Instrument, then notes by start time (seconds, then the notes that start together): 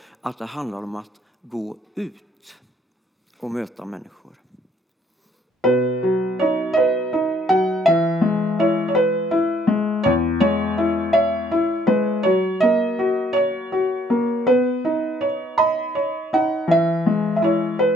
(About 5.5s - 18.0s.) felt piano
5.64 B2 B4
6.03 F#3
6.39 D#4 C#5
6.73 B4 D#5
7.13 D#4
7.49 F#3 F#5
7.86 E3 E5
8.21 G#3
8.59 E4 C#5
8.88 C#5
8.95 B4
9.31 E4
9.67 G#3
10.03 E2 C#5
10.40 G#3 C#5
10.78 E4
11.13 C#5 E5
11.51 E4
11.87 G#3 B4
12.23 F#3 C#5
12.60 A#3 D#5
12.99 F#4
13.33 C#5
13.72 F#4
14.10 A#3
14.47 B3 B4
14.85 D#4
15.21 C#5
15.58 D#5 B5
15.95 C#5
16.33 D#4 F#5
16.68 E3 E5
17.06 G#3
17.36 E5
17.42 E4 C#5
17.79 B4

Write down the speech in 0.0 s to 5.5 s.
att det handlar om att gå ut och möta människor.